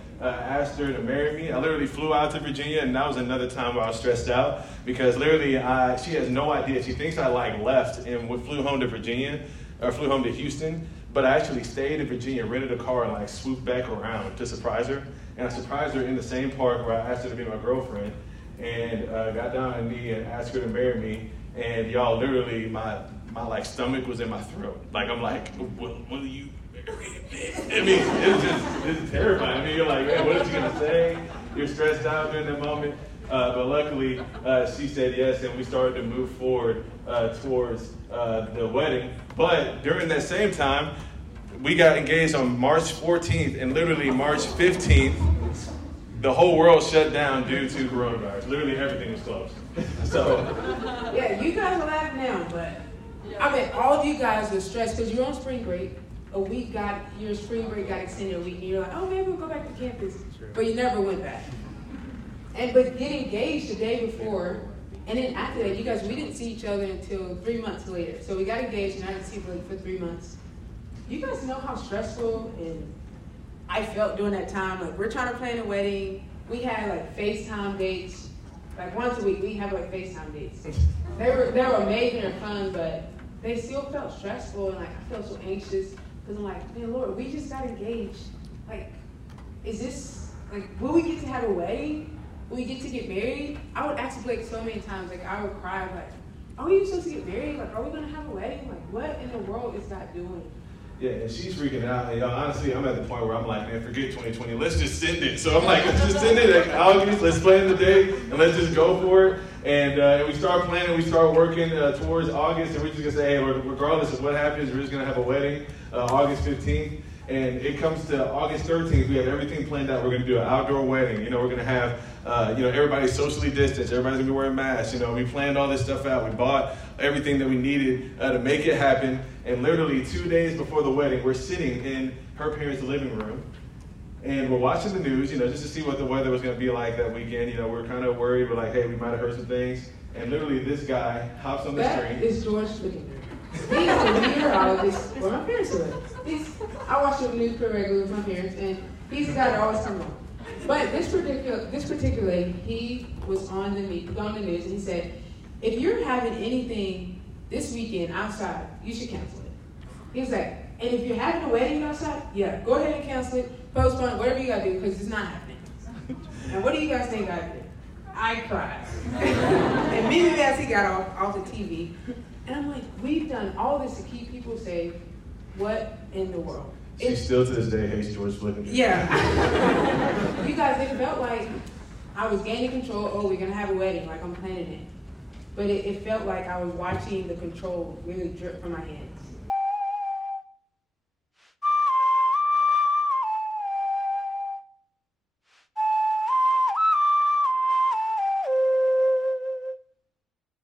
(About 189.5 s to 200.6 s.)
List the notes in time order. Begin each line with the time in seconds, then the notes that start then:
Already playing: G5
191.63 D6
191.88 C6
192.34 D6
193.11 C6
193.23 A5
193.51 G#5
193.66 G5
195.77 A5
196.28 C6
196.69 G5
196.76 E6
196.93 D6
197.45 C6
197.92 A5
198.18 G5
198.45 C5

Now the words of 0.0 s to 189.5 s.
uh, asked her to marry me. I literally flew out to Virginia, and that was another time where I was stressed out because literally I, she has no idea. She thinks I like left and we flew home to Virginia or flew home to Houston, but I actually stayed in Virginia, rented a car, and like swooped back around to surprise her. And I surprised her in the same park where I asked her to be my girlfriend, and uh, got down on knee and asked her to marry me. And y'all, literally, my my like stomach was in my throat. Like I'm like, will, will you I mean, it's just it's terrifying. I mean, you're like, man, what is she gonna say? You're stressed out during that moment. Uh, but luckily, uh, she said yes, and we started to move forward uh, towards uh, the wedding. But during that same time, we got engaged on March 14th, and literally March 15th, the whole world shut down due to coronavirus. Literally everything was closed. so, yeah, you guys are laughing now, but I mean, all of you guys are stressed because you're on spring break a week got your spring break got extended a week, and you're like, oh, maybe we'll go back to campus, but you never went back. And but get engaged the day before, and then after that, you guys, we didn't see each other until three months later. So we got engaged, and I didn't see for, for three months. You guys know how stressful and I felt during that time. Like we're trying to plan a wedding. We had like FaceTime dates. Like once a week, we have like FaceTime dates. They were they were amazing and fun, but they still felt stressful and like I felt so anxious. Because I'm like, man, Lord, we just got engaged. Like, is this, like, will we get to have a wedding? Will we get to get married? I would ask Blake so many times, like, I would cry, like, are we supposed to get married? Like, are we going to have a wedding? Like, what in the world is God doing? Yeah, and she's freaking out. And y'all, honestly, I'm at the point where I'm like, man, forget 2020. Let's just send it. So I'm like, let's just send it at August. Let's plan the date and let's just go for it. And, uh, and we start planning. We start working uh, towards August, and we're just gonna say, hey, regardless of what happens, we're just gonna have a wedding uh, August 15th. And it comes to August 13th. We have everything planned out. We're going to do an outdoor wedding. You know, we're going to have, uh, you know, everybody socially distanced. Everybody's going to be wearing masks. You know, we planned all this stuff out. We bought everything that we needed uh, to make it happen. And literally two days before the wedding, we're sitting in her parents' living room. And we're watching the news, you know, just to see what the weather was going to be like that weekend. You know, we're kind of worried. We're like, hey, we might have heard some things. And literally, this guy hops on the that screen. That is George Flickinger. He's a meteorologist where my parents. He's, I watch the news pretty regularly with my parents, and he's the guy that always comes on. But this particular, this particular, he was on the on the news, and he said, if you're having anything this weekend outside, you should cancel it. He was like, and if you're having a wedding outside, yeah, go ahead and cancel it, postpone whatever you gotta do, because it's not happening. and what do you guys think I did? I cried. and immediately as he got off, off the TV, and I'm like, we've done all this to keep people safe. What in the world? She it's, still to this day hates George Floyd. Yeah. you guys, it felt like I was gaining control. Oh, we're gonna have a wedding, like I'm planning it. But it, it felt like I was watching the control really drip from my hands